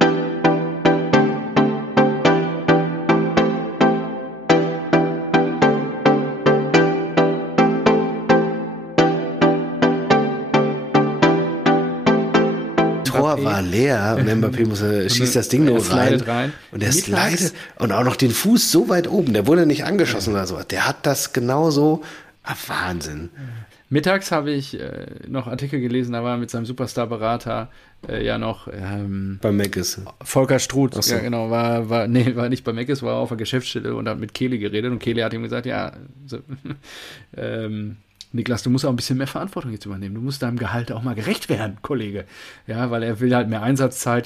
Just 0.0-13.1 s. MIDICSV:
0, 0, Header, 1, 2, 480
1, 0, Start_track
1, 0, Key_signature, 1, "minor"
1, 0, Tempo, 560748
1, 9, Time_signature, 4, 2, 24, 8
1, 11171, End_track
2, 0, Start_track
2, 0, Title_t, "Synth pluck"
2, 0, Program_c, 0, 84
2, 7, Note_on_c, 0, 52, 98
2, 9, Note_on_c, 0, 59, 89
2, 10, Note_on_c, 0, 62, 86
2, 12, Note_on_c, 0, 67, 109
2, 195, Note_off_c, 0, 52, 0
2, 195, Note_off_c, 0, 59, 0
2, 196, Note_off_c, 0, 62, 0
2, 197, Note_off_c, 0, 67, 0
2, 379, Note_on_c, 0, 52, 75
2, 380, Note_on_c, 0, 59, 68
2, 382, Note_on_c, 0, 62, 71
2, 384, Note_on_c, 0, 67, 81
2, 554, Note_off_c, 0, 52, 0
2, 555, Note_off_c, 0, 59, 0
2, 556, Note_off_c, 0, 62, 0
2, 557, Note_off_c, 0, 67, 0
2, 727, Note_on_c, 0, 52, 77
2, 730, Note_on_c, 0, 59, 73
2, 732, Note_on_c, 0, 62, 72
2, 732, Note_on_c, 0, 67, 89
2, 914, Note_off_c, 0, 52, 0
2, 916, Note_off_c, 0, 59, 0
2, 917, Note_off_c, 0, 62, 0
2, 917, Note_off_c, 0, 67, 0
2, 967, Note_on_c, 0, 50, 89
2, 970, Note_on_c, 0, 57, 85
2, 971, Note_on_c, 0, 60, 85
2, 972, Note_on_c, 0, 67, 101
2, 1155, Note_off_c, 0, 50, 0
2, 1156, Note_off_c, 0, 57, 0
2, 1156, Note_off_c, 0, 60, 0
2, 1157, Note_off_c, 0, 67, 0
2, 1338, Note_on_c, 0, 50, 81
2, 1340, Note_on_c, 0, 57, 73
2, 1341, Note_on_c, 0, 60, 71
2, 1344, Note_on_c, 0, 67, 85
2, 1662, Note_off_c, 0, 50, 0
2, 1663, Note_off_c, 0, 57, 0
2, 1664, Note_off_c, 0, 60, 0
2, 1665, Note_off_c, 0, 67, 0
2, 1685, Note_on_c, 0, 50, 76
2, 1686, Note_on_c, 0, 57, 73
2, 1688, Note_on_c, 0, 60, 73
2, 1690, Note_on_c, 0, 67, 86
2, 1910, Note_off_c, 0, 50, 0
2, 1911, Note_off_c, 0, 57, 0
2, 1912, Note_off_c, 0, 60, 0
2, 1913, Note_off_c, 0, 67, 0
2, 1924, Note_on_c, 0, 52, 98
2, 1926, Note_on_c, 0, 59, 89
2, 1928, Note_on_c, 0, 62, 93
2, 1930, Note_on_c, 0, 67, 108
2, 2113, Note_off_c, 0, 52, 0
2, 2114, Note_off_c, 0, 59, 0
2, 2115, Note_off_c, 0, 62, 0
2, 2116, Note_off_c, 0, 67, 0
2, 2297, Note_on_c, 0, 52, 77
2, 2298, Note_on_c, 0, 59, 69
2, 2301, Note_on_c, 0, 62, 72
2, 2303, Note_on_c, 0, 67, 82
2, 2473, Note_off_c, 0, 52, 0
2, 2474, Note_off_c, 0, 59, 0
2, 2475, Note_off_c, 0, 62, 0
2, 2476, Note_off_c, 0, 67, 0
2, 2644, Note_on_c, 0, 52, 83
2, 2646, Note_on_c, 0, 57, 71
2, 2648, Note_on_c, 0, 60, 73
2, 2649, Note_on_c, 0, 67, 87
2, 2833, Note_off_c, 0, 52, 0
2, 2834, Note_off_c, 0, 57, 0
2, 2835, Note_off_c, 0, 60, 0
2, 2835, Note_off_c, 0, 67, 0
2, 2884, Note_on_c, 0, 52, 95
2, 2887, Note_on_c, 0, 57, 86
2, 2888, Note_on_c, 0, 60, 85
2, 2889, Note_on_c, 0, 67, 101
2, 3073, Note_off_c, 0, 52, 0
2, 3074, Note_off_c, 0, 57, 0
2, 3075, Note_off_c, 0, 60, 0
2, 3076, Note_off_c, 0, 67, 0
2, 3258, Note_on_c, 0, 52, 81
2, 3259, Note_on_c, 0, 57, 75
2, 3261, Note_on_c, 0, 60, 78
2, 3263, Note_on_c, 0, 67, 88
2, 3434, Note_off_c, 0, 52, 0
2, 3434, Note_off_c, 0, 57, 0
2, 3435, Note_off_c, 0, 60, 0
2, 3436, Note_off_c, 0, 67, 0
2, 3848, Note_on_c, 0, 52, 96
2, 3849, Note_on_c, 0, 59, 89
2, 3851, Note_on_c, 0, 62, 89
2, 3852, Note_on_c, 0, 67, 109
2, 4035, Note_off_c, 0, 52, 0
2, 4035, Note_off_c, 0, 59, 0
2, 4036, Note_off_c, 0, 62, 0
2, 4037, Note_off_c, 0, 67, 0
2, 4219, Note_on_c, 0, 52, 81
2, 4220, Note_on_c, 0, 59, 72
2, 4222, Note_on_c, 0, 62, 70
2, 4223, Note_on_c, 0, 67, 83
2, 4394, Note_off_c, 0, 52, 0
2, 4395, Note_off_c, 0, 59, 0
2, 4396, Note_off_c, 0, 62, 0
2, 4396, Note_off_c, 0, 67, 0
2, 4567, Note_on_c, 0, 52, 80
2, 4568, Note_on_c, 0, 59, 73
2, 4570, Note_on_c, 0, 62, 72
2, 4572, Note_on_c, 0, 67, 85
2, 4754, Note_off_c, 0, 52, 0
2, 4755, Note_off_c, 0, 59, 0
2, 4756, Note_off_c, 0, 62, 0
2, 4757, Note_off_c, 0, 67, 0
2, 4808, Note_on_c, 0, 50, 94
2, 4809, Note_on_c, 0, 57, 83
2, 4811, Note_on_c, 0, 60, 86
2, 4813, Note_on_c, 0, 67, 102
2, 4995, Note_off_c, 0, 50, 0
2, 4995, Note_off_c, 0, 57, 0
2, 4996, Note_off_c, 0, 60, 0
2, 4997, Note_off_c, 0, 67, 0
2, 5182, Note_on_c, 0, 50, 80
2, 5183, Note_on_c, 0, 57, 75
2, 5185, Note_on_c, 0, 60, 75
2, 5186, Note_on_c, 0, 67, 91
2, 5504, Note_off_c, 0, 50, 0
2, 5505, Note_off_c, 0, 57, 0
2, 5505, Note_off_c, 0, 60, 0
2, 5506, Note_off_c, 0, 67, 0
2, 5528, Note_on_c, 0, 50, 76
2, 5530, Note_on_c, 0, 57, 72
2, 5532, Note_on_c, 0, 60, 70
2, 5534, Note_on_c, 0, 67, 86
2, 5751, Note_off_c, 0, 50, 0
2, 5753, Note_off_c, 0, 57, 0
2, 5753, Note_off_c, 0, 60, 0
2, 5755, Note_off_c, 0, 67, 0
2, 5768, Note_on_c, 0, 52, 95
2, 5770, Note_on_c, 0, 59, 86
2, 5772, Note_on_c, 0, 62, 92
2, 5773, Note_on_c, 0, 67, 114
2, 5955, Note_off_c, 0, 52, 0
2, 5956, Note_off_c, 0, 59, 0
2, 5957, Note_off_c, 0, 62, 0
2, 5957, Note_off_c, 0, 67, 0
2, 6138, Note_on_c, 0, 52, 77
2, 6140, Note_on_c, 0, 59, 74
2, 6142, Note_on_c, 0, 62, 73
2, 6144, Note_on_c, 0, 67, 87
2, 6314, Note_off_c, 0, 52, 0
2, 6315, Note_off_c, 0, 59, 0
2, 6316, Note_off_c, 0, 62, 0
2, 6317, Note_off_c, 0, 67, 0
2, 6488, Note_on_c, 0, 52, 77
2, 6489, Note_on_c, 0, 57, 76
2, 6492, Note_on_c, 0, 60, 77
2, 6493, Note_on_c, 0, 67, 91
2, 6675, Note_off_c, 0, 52, 0
2, 6675, Note_off_c, 0, 57, 0
2, 6677, Note_off_c, 0, 60, 0
2, 6677, Note_off_c, 0, 67, 0
2, 6728, Note_on_c, 0, 52, 92
2, 6729, Note_on_c, 0, 57, 88
2, 6731, Note_on_c, 0, 60, 85
2, 6733, Note_on_c, 0, 67, 100
2, 6915, Note_off_c, 0, 52, 0
2, 6915, Note_off_c, 0, 57, 0
2, 6916, Note_off_c, 0, 60, 0
2, 6918, Note_off_c, 0, 67, 0
2, 7099, Note_on_c, 0, 52, 83
2, 7099, Note_on_c, 0, 57, 73
2, 7102, Note_on_c, 0, 60, 74
2, 7103, Note_on_c, 0, 67, 92
2, 7274, Note_off_c, 0, 52, 0
2, 7274, Note_off_c, 0, 57, 0
2, 7276, Note_off_c, 0, 60, 0
2, 7276, Note_off_c, 0, 67, 0
2, 7687, Note_on_c, 0, 52, 98
2, 7688, Note_on_c, 0, 59, 91
2, 7691, Note_on_c, 0, 62, 91
2, 7693, Note_on_c, 0, 67, 108
2, 7874, Note_off_c, 0, 52, 0
2, 7875, Note_off_c, 0, 59, 0
2, 7876, Note_off_c, 0, 62, 0
2, 7877, Note_off_c, 0, 67, 0
2, 8058, Note_on_c, 0, 52, 79
2, 8060, Note_on_c, 0, 59, 71
2, 8061, Note_on_c, 0, 62, 75
2, 8063, Note_on_c, 0, 67, 85
2, 8234, Note_off_c, 0, 52, 0
2, 8235, Note_off_c, 0, 59, 0
2, 8236, Note_off_c, 0, 62, 0
2, 8236, Note_off_c, 0, 67, 0
2, 8407, Note_on_c, 0, 52, 81
2, 8408, Note_on_c, 0, 59, 77
2, 8410, Note_on_c, 0, 62, 71
2, 8413, Note_on_c, 0, 67, 90
2, 8594, Note_off_c, 0, 52, 0
2, 8595, Note_off_c, 0, 59, 0
2, 8596, Note_off_c, 0, 62, 0
2, 8597, Note_off_c, 0, 67, 0
2, 8647, Note_on_c, 0, 50, 90
2, 8649, Note_on_c, 0, 57, 85
2, 8651, Note_on_c, 0, 60, 82
2, 8652, Note_on_c, 0, 67, 102
2, 8835, Note_off_c, 0, 50, 0
2, 8835, Note_off_c, 0, 57, 0
2, 8836, Note_off_c, 0, 60, 0
2, 8837, Note_off_c, 0, 67, 0
2, 9019, Note_on_c, 0, 50, 83
2, 9021, Note_on_c, 0, 57, 77
2, 9023, Note_on_c, 0, 60, 76
2, 9024, Note_on_c, 0, 67, 92
2, 9342, Note_off_c, 0, 50, 0
2, 9343, Note_off_c, 0, 57, 0
2, 9344, Note_off_c, 0, 60, 0
2, 9345, Note_off_c, 0, 67, 0
2, 9368, Note_on_c, 0, 50, 83
2, 9370, Note_on_c, 0, 57, 74
2, 9371, Note_on_c, 0, 60, 71
2, 9374, Note_on_c, 0, 67, 85
2, 9591, Note_off_c, 0, 50, 0
2, 9593, Note_off_c, 0, 57, 0
2, 9593, Note_off_c, 0, 60, 0
2, 9594, Note_off_c, 0, 67, 0
2, 9607, Note_on_c, 0, 52, 99
2, 9608, Note_on_c, 0, 59, 91
2, 9611, Note_on_c, 0, 62, 91
2, 9612, Note_on_c, 0, 67, 108
2, 9794, Note_off_c, 0, 52, 0
2, 9795, Note_off_c, 0, 59, 0
2, 9796, Note_off_c, 0, 62, 0
2, 9797, Note_off_c, 0, 67, 0
2, 9979, Note_on_c, 0, 52, 78
2, 9981, Note_on_c, 0, 59, 74
2, 9983, Note_on_c, 0, 62, 73
2, 9984, Note_on_c, 0, 67, 89
2, 10154, Note_off_c, 0, 52, 0
2, 10155, Note_off_c, 0, 59, 0
2, 10156, Note_off_c, 0, 62, 0
2, 10157, Note_off_c, 0, 67, 0
2, 10326, Note_on_c, 0, 52, 79
2, 10328, Note_on_c, 0, 57, 74
2, 10330, Note_on_c, 0, 60, 73
2, 10331, Note_on_c, 0, 67, 92
2, 10514, Note_off_c, 0, 52, 0
2, 10515, Note_off_c, 0, 57, 0
2, 10516, Note_off_c, 0, 60, 0
2, 10516, Note_off_c, 0, 67, 0
2, 10564, Note_on_c, 0, 52, 90
2, 10566, Note_on_c, 0, 57, 82
2, 10568, Note_on_c, 0, 60, 86
2, 10570, Note_on_c, 0, 67, 105
2, 10753, Note_off_c, 0, 52, 0
2, 10754, Note_off_c, 0, 57, 0
2, 10755, Note_off_c, 0, 60, 0
2, 10756, Note_off_c, 0, 67, 0
2, 10937, Note_on_c, 0, 52, 83
2, 10938, Note_on_c, 0, 57, 72
2, 10941, Note_on_c, 0, 60, 77
2, 10943, Note_on_c, 0, 67, 86
2, 11114, Note_off_c, 0, 52, 0
2, 11114, Note_off_c, 0, 57, 0
2, 11115, Note_off_c, 0, 60, 0
2, 11116, Note_off_c, 0, 67, 0
2, 11171, End_track
0, 0, End_of_file